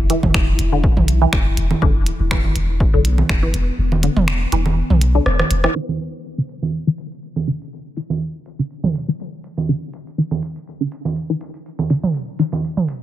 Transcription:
0.00 0.16 E1 loud
0.00 5.76 E3 medium
0.00 1.85 E4 medium
0.10 0.18 E3 medium
0.10 closed hi-hat medium
0.23 0.53 E1 medium
0.23 kick medium
0.23 mid tom medium
0.23 high conga medium
0.34 finger snap medium
0.34 kick loud
0.59 0.89 E1 loud
0.59 closed hi-hat medium
0.72 0.79 D3 medium
0.84 kick loud
0.97 1.26 B1 medium
0.97 mid tom medium
0.97 high conga medium
1.08 closed hi-hat medium
1.22 1.28 E3 medium
1.33 1.49 E1 medium
1.33 finger snap medium
1.33 kick loud
1.57 1.74 E1 loud
1.57 closed hi-hat medium
1.71 high conga medium
1.82 2.12 E1 medium
1.82 1.90 D3 medium
1.82 5.78 B3 medium
1.82 kick loud
2.06 closed hi-hat medium
2.20 2.49 E1 medium
2.31 2.39 E3 medium
2.31 finger snap medium
2.31 kick loud
2.44 high conga medium
2.56 2.86 E1 loud
2.56 closed hi-hat medium
2.80 kick loud
2.94 3.23 B1 medium
2.94 3.00 D3 medium
3.05 closed hi-hat medium
3.18 high conga medium
3.29 3.46 E1 medium
3.29 finger snap medium
3.29 kick loud
3.43 3.49 E3 medium
3.54 3.71 E1 loud
3.54 closed hi-hat medium
3.79 4.09 E1 loud
3.92 high conga medium
4.03 4.11 D3 medium
4.03 closed hi-hat medium
4.17 4.46 E1 medium
4.17 mid tom medium
4.28 finger snap medium
4.52 4.83 E1 loud
4.52 4.60 E3 medium
4.52 closed hi-hat medium
4.66 high conga medium
4.90 5.20 B1 medium
4.90 mid tom medium
5.01 closed hi-hat medium
5.15 5.22 D3 medium
5.26 5.43 E1 medium
5.26 cross-stick medium
5.39 cross-stick medium
5.39 high conga medium
5.51 5.67 E1 loud
5.51 closed hi-hat medium
5.64 5.71 E3 medium
5.64 cross-stick medium
5.75 5.83 E3 medium
5.75 crash medium
5.89 high conga medium
5.99 closed hi-hat medium
5.99 maracas medium
6.13 maracas soft
6.25 maracas soft
6.38 6.44 D3 medium
6.49 closed hi-hat medium
6.49 maracas medium
6.62 high conga medium
6.62 maracas soft
6.74 maracas soft
6.87 6.94 E3 medium
6.98 closed hi-hat medium
6.98 maracas loud
7.12 maracas soft
7.23 maracas soft
7.36 high conga medium
7.47 7.55 D3 medium
7.47 closed hi-hat medium
7.47 maracas medium
7.61 maracas medium
7.73 maracas soft
7.97 8.04 E3 medium
7.97 closed hi-hat medium
7.97 maracas loud
8.10 high conga medium
8.10 maracas soft
8.21 maracas soft
8.46 closed hi-hat medium
8.46 maracas loud
8.59 8.66 D3 medium
8.59 maracas soft
8.70 maracas soft
8.84 mid tom medium
8.84 high conga medium
8.95 closed hi-hat loud
8.95 maracas loud
9.08 9.15 E3 medium
9.08 maracas medium
9.20 maracas soft
9.44 closed hi-hat medium
9.44 maracas medium
9.57 high conga medium
9.57 maracas soft
9.68 9.77 D3 medium
9.68 maracas soft
9.93 closed hi-hat medium
9.93 maracas loud
10.07 maracas medium
10.18 10.26 E3 medium
10.18 maracas soft
10.31 high conga medium
10.42 closed hi-hat medium
10.42 maracas medium
10.56 maracas soft
10.67 maracas soft
10.81 10.87 D3 medium
10.92 closed hi-hat loud
10.92 maracas medium
11.05 high conga medium
11.05 maracas soft
11.16 maracas soft
11.30 11.36 E3 medium
11.41 closed hi-hat medium
11.41 maracas medium
11.54 maracas soft
11.66 maracas soft
11.79 high conga medium
11.90 11.98 D3 medium
11.90 closed hi-hat medium
11.90 maracas medium
12.04 mid tom medium
12.04 maracas medium
12.14 maracas soft
12.39 12.47 E3 medium
12.39 closed hi-hat loud
12.39 maracas loud
12.52 high conga medium
12.52 maracas medium
12.64 maracas soft
12.77 mid tom medium
12.88 closed hi-hat medium
12.88 maracas medium

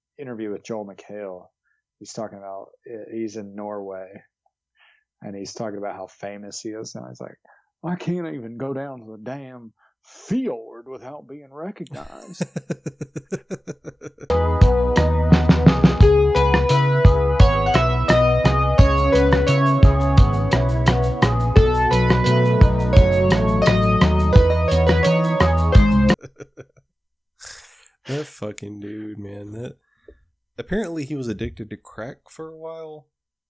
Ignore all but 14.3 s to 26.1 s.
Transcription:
14.30 14.54 E2 medium
14.30 14.61 B3 medium
14.30 14.95 D#4 medium
14.30 15.66 G#4 medium
14.30 15.62 B4 medium
14.61 14.89 B1 medium
14.61 15.30 B3 medium
14.61 kick medium
14.61 closed hi-hat medium
14.96 15.66 D#2 medium
14.96 16.07 D#4 medium
14.96 cross-stick medium
14.96 closed hi-hat medium
15.30 16.35 B3 medium
15.30 snare medium
15.49 snare medium
15.66 15.94 C2 medium
15.66 17.05 G#4 medium
15.66 snare medium
15.84 snare medium
16.01 16.28 C#2 medium
16.01 16.37 G#4 medium
16.01 kick loud
16.01 closed hi-hat medium
16.35 16.63 C#2 medium
16.35 17.39 B3 medium
16.35 16.69 B4 medium
16.35 closed hi-hat medium
16.54 cross-stick medium
16.69 16.98 C#3 medium
16.69 17.74 E4 medium
16.69 17.42 B4 medium
16.69 closed hi-hat medium
17.05 17.33 C#2 medium
17.05 18.43 G#4 medium
17.05 kick medium
17.05 closed hi-hat medium
17.39 17.68 G#1 medium
17.39 18.10 B3 medium
17.39 17.68 C#5 medium
17.39 kick medium
17.39 closed hi-hat medium
17.66 17.74 F#5 medium
17.74 18.02 B1 medium
17.74 19.48 E4 medium
17.74 18.10 E5 medium
17.74 cross-stick medium
17.74 closed hi-hat soft
18.08 18.37 B1 medium
18.08 19.14 B3 medium
18.08 18.81 D#5 loud
18.08 cross-stick medium
18.08 closed hi-hat medium
18.44 18.72 C2 medium
18.44 19.83 G#4 medium
18.44 cross-stick medium
18.44 closed hi-hat medium
18.78 19.07 C#2 medium
18.78 21.56 C#3 medium
18.78 19.14 C#5 loud
18.78 kick loud
18.78 closed hi-hat medium
18.78 shaker medium
18.97 shaker medium
19.12 19.42 C#2 medium
19.12 20.19 B3 medium
19.12 19.49 B4 medium
19.12 closed hi-hat medium
19.12 shaker medium
19.31 cross-stick medium
19.31 shaker soft
19.47 19.76 C#3 loud
19.47 20.53 E4 medium
19.47 21.18 C#5 medium
19.47 closed hi-hat medium
19.47 shaker medium
19.66 shaker medium
19.83 20.19 C#2 medium
19.83 21.21 G#4 medium
19.83 kick medium
19.83 closed hi-hat soft
19.83 shaker soft
20.00 shaker soft
20.17 20.46 G#1 medium
20.17 20.88 B3 medium
20.17 kick medium
20.17 closed hi-hat medium
20.17 shaker medium
20.33 shaker medium
20.51 21.09 B1 medium
20.51 21.65 E4 medium
20.51 cross-stick medium
20.51 closed hi-hat medium
20.51 shaker medium
20.69 shaker soft
20.86 22.26 B3 medium
20.86 cross-stick medium
20.86 closed hi-hat medium
20.86 shaker medium
21.03 shaker soft
21.22 21.50 A#1 medium
21.22 21.64 G#4 medium
21.22 cross-stick medium
21.22 closed hi-hat medium
21.22 shaker medium
21.40 shaker soft
21.56 21.85 B1 medium
21.56 24.36 B2 medium
21.56 21.93 A4 medium
21.56 kick loud
21.56 closed hi-hat medium
21.56 shaker medium
21.75 shaker medium
21.91 22.20 B1 medium
21.91 22.95 F#3 medium
21.91 22.23 B4 medium
21.91 closed hi-hat medium
21.91 shaker medium
22.09 cross-stick medium
22.09 shaker soft
22.24 22.54 B2 medium
22.24 23.30 A3 medium
22.24 22.97 B4 medium
22.24 closed hi-hat medium
22.24 shaker medium
22.45 shaker soft
22.60 22.98 B1 medium
22.60 24.02 D#4 medium
22.60 kick medium
22.60 closed hi-hat medium
22.60 shaker soft
22.80 shaker medium
22.93 23.32 F#1 medium
22.93 23.66 F#3 medium
22.93 23.67 C#5 medium
22.93 kick medium
22.93 closed hi-hat medium
22.93 shaker medium
23.13 shaker medium
23.30 23.60 A1 medium
23.30 24.43 A3 medium
23.30 cross-stick medium
23.30 closed hi-hat medium
23.30 shaker medium
23.48 shaker soft
23.62 24.36 D#5 medium
23.66 23.94 A1 medium
23.66 24.36 F#3 medium
23.66 cross-stick medium
23.66 closed hi-hat medium
23.66 shaker medium
23.82 shaker soft
24.01 24.29 D#2 medium
24.01 25.06 D#4 medium
24.01 cross-stick medium
24.01 closed hi-hat medium
24.01 shaker medium
24.19 shaker soft
24.33 24.64 E2 medium
24.33 25.83 E3 medium
24.33 24.52 B4 medium
24.33 kick loud
24.33 closed hi-hat medium
24.33 shaker medium
24.50 24.70 D#5 medium
24.50 shaker medium
24.68 24.99 E2 medium
24.68 25.83 B3 medium
24.68 24.76 C#5 medium
24.68 closed hi-hat medium
24.68 shaker soft
24.86 25.05 B4 medium
24.86 cross-stick medium
24.86 shaker soft
25.03 25.34 E3 medium
25.03 26.14 D#4 medium
25.03 25.76 C#5 medium
25.03 closed hi-hat medium
25.03 shaker medium
25.24 shaker soft
25.40 25.68 E2 medium
25.40 26.14 G#4 medium
25.40 cross-stick medium
25.40 closed hi-hat soft
25.40 shaker medium
25.58 shaker medium
25.72 25.89 G#1 loud
25.72 26.14 G#2 medium
25.72 26.14 C5 medium
25.72 kick medium
25.72 closed hi-hat medium
25.72 shaker medium
25.91 26.06 C2 medium
25.91 shaker medium
26.09 26.14 C4 medium
26.09 cross-stick medium
26.09 closed hi-hat medium
26.09 shaker soft

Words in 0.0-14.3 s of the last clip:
interview with Joel McHale, he's talking about he's in Norway and he's talking about how famous he is. And he's like, I can't even go down to the damn fjord without being recognized.